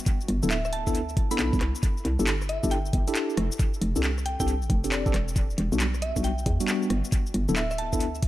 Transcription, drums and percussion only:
0.06 kick loud
0.06 closed hi-hat medium
0.06 shaker medium
0.21 shaker soft
0.28 closed hi-hat loud
0.43 shaker medium
0.51 clap loud
0.51 closed hi-hat medium
0.51 shaker medium
0.65 cross-stick soft
0.65 shaker soft
0.73 closed hi-hat loud
0.87 kick medium
0.87 shaker medium
0.95 closed hi-hat medium
0.95 shaker soft
1.09 shaker soft
1.17 kick loud
1.17 closed hi-hat loud
1.31 closed hi-hat medium
1.31 shaker medium
1.39 clap loud
1.39 closed hi-hat medium
1.39 shaker soft
1.53 kick loud
1.53 shaker soft
1.61 cross-stick medium
1.61 clap medium
1.61 closed hi-hat loud
1.75 shaker medium
1.83 kick loud
1.83 closed hi-hat medium
1.83 shaker medium
1.97 shaker soft
2.05 closed hi-hat loud
2.19 shaker medium
2.27 clap loud
2.27 closed hi-hat medium
2.27 shaker medium
2.42 cross-stick soft
2.42 shaker soft
2.49 closed hi-hat loud
2.63 kick medium
2.63 shaker medium
2.71 closed hi-hat medium
2.71 shaker soft
2.86 shaker soft
2.93 kick loud
2.93 closed hi-hat loud
3.08 closed hi-hat medium
3.08 shaker medium
3.15 clap loud
3.15 closed hi-hat medium
3.15 shaker soft
3.30 shaker soft
3.37 cross-stick medium
3.37 closed hi-hat loud
3.52 shaker medium
3.59 kick loud
3.59 closed hi-hat medium
3.59 shaker medium
3.74 shaker soft
3.82 closed hi-hat loud
3.96 shaker medium
4.04 clap loud
4.04 closed hi-hat medium
4.04 shaker medium
4.18 cross-stick soft
4.18 shaker soft
4.26 closed hi-hat loud
4.40 kick medium
4.40 shaker medium
4.48 closed hi-hat medium
4.48 shaker medium
4.62 shaker soft
4.70 kick loud
4.70 closed hi-hat loud
4.84 closed hi-hat medium
4.84 shaker medium
4.92 clap loud
4.92 closed hi-hat medium
4.92 shaker medium
5.06 kick loud
5.06 shaker soft
5.14 cross-stick medium
5.14 clap medium
5.14 closed hi-hat loud
5.28 shaker medium
5.36 kick loud
5.36 closed hi-hat medium
5.36 shaker medium
5.50 shaker soft
5.58 closed hi-hat loud
5.72 shaker medium
5.80 clap loud
5.80 closed hi-hat medium
5.80 shaker medium
5.94 cross-stick soft
5.94 shaker soft
6.02 closed hi-hat loud
6.16 kick medium
6.16 shaker medium
6.24 closed hi-hat medium
6.24 shaker medium
6.38 shaker soft
6.46 kick loud
6.46 closed hi-hat loud
6.60 closed hi-hat medium
6.60 shaker medium
6.68 clap loud
6.68 closed hi-hat medium
6.68 shaker medium
6.83 shaker soft
6.90 cross-stick medium
6.90 closed hi-hat loud
7.04 shaker medium
7.12 kick loud
7.12 closed hi-hat medium
7.12 shaker medium
7.27 shaker soft
7.34 closed hi-hat loud
7.49 shaker medium
7.56 clap loud
7.56 closed hi-hat medium
7.56 shaker medium
7.71 cross-stick soft
7.71 shaker soft
7.78 closed hi-hat loud
7.93 kick medium
7.93 shaker medium
8.00 closed hi-hat medium
8.00 shaker medium
8.15 shaker soft
8.23 kick loud
8.23 closed hi-hat loud

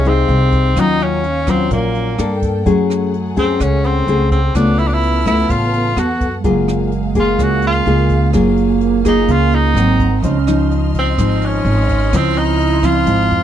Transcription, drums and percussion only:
0.05 closed hi-hat soft
0.29 closed hi-hat soft
0.52 kick soft
0.52 closed hi-hat soft
0.76 kick medium
0.76 cross-stick medium
0.76 closed hi-hat medium
1.00 closed hi-hat soft
1.24 closed hi-hat soft
1.47 kick medium
1.47 cross-stick medium
1.47 closed hi-hat soft
1.71 kick medium
1.71 closed hi-hat soft
1.95 closed hi-hat soft
2.18 cross-stick medium
2.18 closed hi-hat soft
2.42 kick medium
2.42 closed hi-hat soft
2.66 kick medium
2.66 closed hi-hat medium
2.90 cross-stick medium
2.90 closed hi-hat soft
3.14 closed hi-hat soft
3.37 kick medium
3.37 closed hi-hat soft
3.60 kick medium
3.60 cross-stick medium
3.60 closed hi-hat medium
3.84 closed hi-hat soft
4.08 closed hi-hat soft
4.31 kick soft
4.31 closed hi-hat soft
4.55 kick medium
4.55 cross-stick medium
4.55 closed hi-hat medium
4.78 closed hi-hat soft
5.03 closed hi-hat soft
5.26 kick medium
5.26 cross-stick medium
5.26 closed hi-hat soft
5.50 kick medium
5.50 closed hi-hat medium
5.74 closed hi-hat soft
5.97 cross-stick medium
5.97 closed hi-hat soft
6.21 kick medium
6.21 closed hi-hat soft
6.44 kick medium
6.44 closed hi-hat medium
6.68 cross-stick medium
6.68 closed hi-hat soft
6.92 closed hi-hat soft
7.15 kick medium
7.15 closed hi-hat soft
7.39 kick medium
7.39 cross-stick medium
7.39 closed hi-hat medium
7.62 closed hi-hat soft
7.86 closed hi-hat soft
8.09 kick medium
8.09 closed hi-hat soft
8.33 kick medium
8.33 cross-stick medium
8.33 closed hi-hat medium
8.57 closed hi-hat soft
8.81 closed hi-hat soft
9.05 kick medium
9.05 cross-stick medium
9.05 closed hi-hat soft
9.28 kick medium
9.28 closed hi-hat medium
9.52 closed hi-hat soft
9.76 cross-stick medium
9.76 closed hi-hat soft
9.99 kick medium
9.99 closed hi-hat soft
10.23 kick medium
10.23 closed hi-hat medium
10.47 cross-stick medium
10.47 closed hi-hat soft
10.71 closed hi-hat soft
10.94 kick medium
10.94 closed hi-hat soft
11.18 kick medium
11.18 cross-stick medium
11.18 closed hi-hat medium
11.42 closed hi-hat soft
11.65 closed hi-hat soft
11.89 kick medium
11.89 closed hi-hat soft
12.13 kick medium
12.13 cross-stick medium
12.13 closed hi-hat medium
12.36 closed hi-hat soft
12.60 closed hi-hat soft
12.83 kick medium
12.83 cross-stick medium
12.83 closed hi-hat soft
13.07 kick medium
13.07 closed hi-hat medium
13.31 closed hi-hat soft

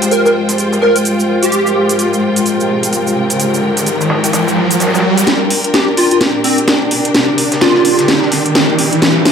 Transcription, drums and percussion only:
0.02 snare soft
0.02 closed hi-hat medium
0.02 cabasa medium
0.11 closed hi-hat medium
0.11 closed hi-hat soft
0.11 cabasa medium
0.25 snare soft
0.25 cabasa soft
0.35 closed hi-hat medium
0.49 snare soft
0.49 closed hi-hat medium
0.49 cabasa medium
0.58 closed hi-hat medium
0.58 closed hi-hat soft
0.58 cabasa medium
0.72 snare soft
0.72 cabasa soft
0.82 snare soft
0.82 closed hi-hat medium
0.96 closed hi-hat medium
0.96 cabasa medium
1.05 closed hi-hat medium
1.05 cabasa medium
1.20 cabasa soft
1.29 closed hi-hat medium
1.43 closed hi-hat medium
1.43 cabasa medium
1.52 closed hi-hat medium
1.52 cabasa medium
1.67 cabasa soft
1.75 closed hi-hat medium
1.89 closed hi-hat medium
1.89 cabasa medium
1.99 closed hi-hat medium
1.99 cabasa medium
2.14 cabasa soft
2.22 closed hi-hat medium
2.36 closed hi-hat medium
2.36 cabasa medium
2.46 closed hi-hat medium
2.46 closed hi-hat soft
2.46 cabasa medium
2.60 cabasa soft
2.69 closed hi-hat medium
2.83 closed hi-hat medium
2.83 cabasa medium
2.93 closed hi-hat medium
2.93 cabasa medium
3.07 cabasa soft
3.16 closed hi-hat medium
3.30 closed hi-hat medium
3.30 closed hi-hat soft
3.30 cabasa medium
3.40 closed hi-hat medium
3.40 cabasa medium
3.54 cabasa soft
3.63 closed hi-hat medium
3.77 snare soft
3.77 closed hi-hat medium
3.77 cabasa medium
3.86 closed hi-hat medium
3.86 cabasa medium
4.00 snare soft
4.00 cabasa soft
4.10 snare loud
4.10 closed hi-hat medium
4.24 snare soft
4.24 closed hi-hat medium
4.24 cabasa medium
4.33 snare medium
4.33 closed hi-hat medium
4.33 cabasa medium
4.47 snare soft
4.47 cabasa soft
4.57 snare soft
4.57 closed hi-hat medium
4.71 closed hi-hat medium
4.71 cabasa medium
4.80 snare medium
4.80 closed hi-hat medium
4.80 cabasa medium
4.87 snare medium
4.87 closed hi-hat medium
4.94 snare medium
4.94 closed hi-hat medium
4.94 cabasa soft
4.99 snare medium
4.99 closed hi-hat medium
5.04 closed hi-hat medium
5.18 closed hi-hat medium
5.18 cabasa medium
5.27 snare soft
5.27 closed hi-hat medium
5.50 closed hi-hat medium
5.50 open hi-hat loud
5.64 closed hi-hat medium
5.74 snare medium
5.74 snare loud
5.74 closed hi-hat medium
5.97 closed hi-hat medium
5.97 open hi-hat loud
6.11 closed hi-hat medium
6.21 snare soft
6.21 closed hi-hat medium
6.44 closed hi-hat medium
6.44 open hi-hat loud
6.58 closed hi-hat medium
6.68 snare loud
6.68 snare medium
6.68 closed hi-hat medium
6.91 closed hi-hat medium
6.91 open hi-hat loud
7.05 closed hi-hat soft
7.05 closed hi-hat medium
7.14 snare medium
7.14 closed hi-hat medium
7.38 closed hi-hat medium
7.38 open hi-hat loud
7.52 snare soft
7.52 closed hi-hat medium
7.61 snare loud
7.61 snare medium
7.61 closed hi-hat medium
7.75 snare soft
7.85 closed hi-hat medium
7.85 open hi-hat loud
7.99 snare soft
7.99 closed hi-hat medium
8.08 snare medium
8.08 closed hi-hat medium
8.22 snare soft
8.32 snare medium
8.32 closed hi-hat medium
8.32 open hi-hat loud
8.46 closed hi-hat medium
8.55 snare loud
8.55 snare medium
8.55 closed hi-hat medium
8.79 closed hi-hat medium
8.79 open hi-hat loud
8.93 closed hi-hat medium
9.02 snare medium
9.02 closed hi-hat medium
9.25 snare medium
9.25 closed hi-hat medium
9.25 open hi-hat loud

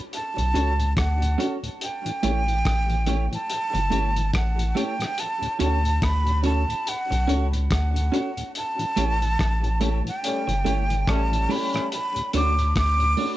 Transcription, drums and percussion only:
0.13 closed hi-hat medium
0.38 closed hi-hat soft
0.55 closed hi-hat medium
0.80 closed hi-hat medium
0.97 kick loud
0.97 cross-stick loud
0.97 closed hi-hat medium
1.22 closed hi-hat medium
1.40 closed hi-hat medium
1.64 closed hi-hat medium
1.81 closed hi-hat medium
2.06 closed hi-hat medium
2.23 closed hi-hat medium
2.48 closed hi-hat soft
2.65 kick loud
2.65 cross-stick loud
2.65 closed hi-hat medium
2.90 closed hi-hat soft
3.06 closed hi-hat medium
3.33 closed hi-hat medium
3.50 closed hi-hat medium
3.75 closed hi-hat medium
3.92 closed hi-hat medium
4.16 closed hi-hat medium
4.34 kick loud
4.34 cross-stick loud
4.34 closed hi-hat loud
4.59 closed hi-hat medium
4.77 closed hi-hat medium
5.00 cross-stick medium
5.00 closed hi-hat medium
5.18 closed hi-hat medium
5.43 closed hi-hat medium
5.60 closed hi-hat medium
5.85 closed hi-hat medium
6.02 kick loud
6.02 cross-stick loud
6.02 closed hi-hat medium
6.27 closed hi-hat soft
6.44 closed hi-hat medium
6.70 closed hi-hat soft
6.87 closed hi-hat medium
7.12 closed hi-hat medium
7.29 closed hi-hat medium
7.53 closed hi-hat medium
7.71 kick loud
7.71 cross-stick loud
7.71 closed hi-hat medium
7.96 closed hi-hat medium
8.14 closed hi-hat medium
8.37 closed hi-hat medium
8.55 closed hi-hat medium
8.79 closed hi-hat medium
8.97 closed hi-hat medium
9.22 closed hi-hat medium
9.39 kick loud
9.39 cross-stick loud
9.39 closed hi-hat medium
9.64 closed hi-hat soft
9.81 closed hi-hat medium
10.07 closed hi-hat medium
10.24 closed hi-hat medium
10.49 closed hi-hat medium
10.66 closed hi-hat medium
10.90 closed hi-hat medium
11.07 kick loud
11.07 cross-stick loud
11.07 closed hi-hat loud
11.33 closed hi-hat medium
11.51 open hi-hat medium
11.74 cross-stick medium
11.74 closed hi-hat medium
11.92 closed hi-hat medium
12.16 closed hi-hat medium
12.33 closed hi-hat medium
12.59 closed hi-hat medium
12.76 kick loud
12.76 cross-stick loud
12.76 closed hi-hat medium
13.00 closed hi-hat soft
13.17 open hi-hat medium

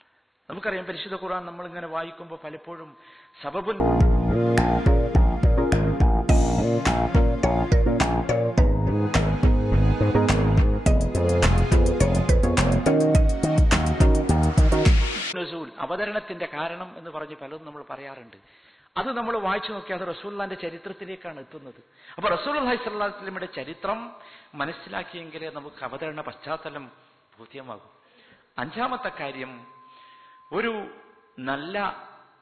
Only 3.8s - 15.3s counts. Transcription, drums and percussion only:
4.00 kick loud
4.58 finger snap loud
4.86 kick loud
5.15 kick loud
5.43 kick medium
5.72 finger snap loud
6.00 kick medium
6.29 kick loud
6.29 crash medium
6.86 snare medium
6.86 clap loud
7.15 kick loud
7.72 kick medium
8.01 snare medium
8.01 clap loud
8.58 kick loud
9.15 snare medium
9.15 clap loud
9.43 kick loud
10.29 snare loud
10.29 clap loud
10.57 kick medium
10.86 kick loud
10.86 closed hi-hat medium
11.01 closed hi-hat medium
11.15 closed hi-hat medium
11.29 closed hi-hat medium
11.43 snare medium
11.43 clap loud
11.43 closed hi-hat medium
11.58 closed hi-hat medium
11.72 kick loud
11.72 closed hi-hat medium
11.86 closed hi-hat medium
12.00 closed hi-hat medium
12.15 closed hi-hat medium
12.29 kick medium
12.29 closed hi-hat medium
12.43 closed hi-hat medium
12.57 snare loud
12.57 clap loud
12.57 closed hi-hat medium
12.72 closed hi-hat soft
12.86 closed hi-hat medium
13.00 closed hi-hat medium
13.15 kick loud
13.15 closed hi-hat medium
13.29 closed hi-hat medium
13.43 closed hi-hat medium
13.58 kick medium
13.58 closed hi-hat medium
13.72 snare medium
13.72 clap loud
13.72 closed hi-hat medium
13.86 closed hi-hat medium
14.00 kick loud
14.00 closed hi-hat medium
14.15 closed hi-hat medium
14.29 closed hi-hat medium
14.43 closed hi-hat medium
14.58 kick medium
14.58 closed hi-hat medium
14.72 closed hi-hat medium
14.86 kick loud
14.86 snare medium

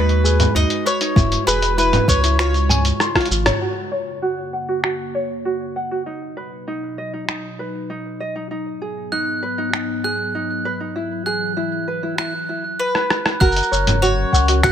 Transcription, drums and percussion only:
0.09 closed hi-hat soft
0.25 shaker medium
0.40 closed hi-hat medium
0.40 mid tom medium
0.40 shaker soft
0.56 shaker soft
0.70 closed hi-hat soft
0.86 shaker medium
1.01 closed hi-hat soft
1.01 shaker soft
1.16 kick loud
1.16 mid tom medium
1.16 shaker soft
1.32 closed hi-hat soft
1.32 shaker soft
1.48 shaker medium
1.62 closed hi-hat medium
1.62 shaker soft
1.79 shaker soft
1.93 closed hi-hat soft
1.93 mid tom medium
1.93 shaker soft
2.08 kick medium
2.08 shaker medium
2.24 closed hi-hat medium
2.24 shaker soft
2.39 finger snap medium
2.39 shaker soft
2.54 closed hi-hat soft
2.54 shaker soft
2.69 mid tom medium
2.69 shaker medium
2.85 closed hi-hat medium
2.85 shaker soft
3.00 cross-stick medium
3.00 shaker soft
3.15 kick medium
3.15 cross-stick medium
3.15 closed hi-hat soft
3.21 closed hi-hat soft
3.25 closed hi-hat soft
3.31 shaker medium
3.46 cross-stick medium
3.46 closed hi-hat medium
3.46 mid tom medium
3.46 shaker soft
4.84 finger snap medium
7.29 finger snap medium
9.73 finger snap medium
12.18 finger snap medium
12.95 cross-stick soft
13.10 cross-stick medium
13.26 cross-stick medium
13.41 kick loud
13.41 shaker soft
13.52 shaker soft
13.56 closed hi-hat soft
13.56 shaker soft
13.62 shaker soft
13.73 shaker medium
13.87 closed hi-hat medium
13.87 mid tom medium
13.87 shaker soft
14.03 shaker soft
14.33 kick medium
14.33 shaker medium
14.48 closed hi-hat medium
14.48 shaker soft
14.63 finger snap medium
14.63 kick loud
14.63 mid tom medium
14.63 shaker soft

